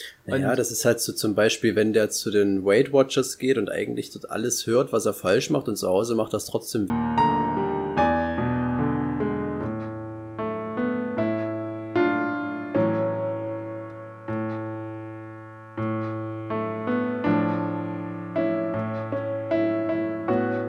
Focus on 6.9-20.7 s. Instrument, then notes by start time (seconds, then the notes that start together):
grand piano
Already playing: D#2 A#2 G5 A#5
7.17 D3 A#5
7.57 G3
7.97 E2 D5 G#5
8.38 B2
8.79 D3
9.20 G#3
9.61 A2
10.38 A3
10.77 B3
11.17 A2 E4
11.96 D4 F4
12.75 A2 E3 F#3 C#4
14.28 A2
15.77 A2
16.50 A3
16.87 B3
17.24 A2 F3 D4
18.36 C#4 E4
18.74 A2
19.12 C#4
19.51 E4
19.89 E4
20.28 A2 B3 C#4 F#4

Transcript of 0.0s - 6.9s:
Naja, Und- das ist halt so zum Beispiel, wenn der zu den Weight Watchers geht und eigentlich dort alles hört, was er falsch macht und zu Hause macht das trotzdem